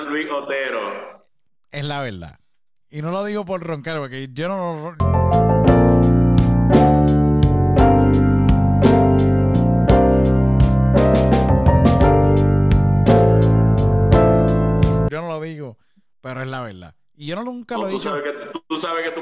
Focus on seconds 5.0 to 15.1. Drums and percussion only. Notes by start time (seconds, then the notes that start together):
5.33 closed hi-hat
5.68 kick, closed hi-hat
6.03 closed hi-hat
6.38 kick, snare, closed hi-hat
6.73 snare, closed hi-hat
7.08 closed hi-hat
7.43 kick, closed hi-hat
7.78 kick, closed hi-hat
8.14 closed hi-hat
8.49 kick, closed hi-hat
8.83 snare, closed hi-hat
9.19 closed hi-hat
9.55 closed hi-hat
9.89 kick, closed hi-hat
10.25 closed hi-hat
10.60 kick, snare, closed hi-hat
10.96 snare
11.14 snare
11.32 snare
11.49 mid tom
11.66 floor tom
11.85 snare
12.01 kick, closed hi-hat
12.37 closed hi-hat
12.72 kick, closed hi-hat
13.06 snare, closed hi-hat
13.42 closed hi-hat
13.78 closed hi-hat
14.12 kick, closed hi-hat
14.48 closed hi-hat
14.82 kick, snare, closed hi-hat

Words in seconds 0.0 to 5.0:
Luis Otero. Es la verdad. Y no lo digo por roncar, porque yo no,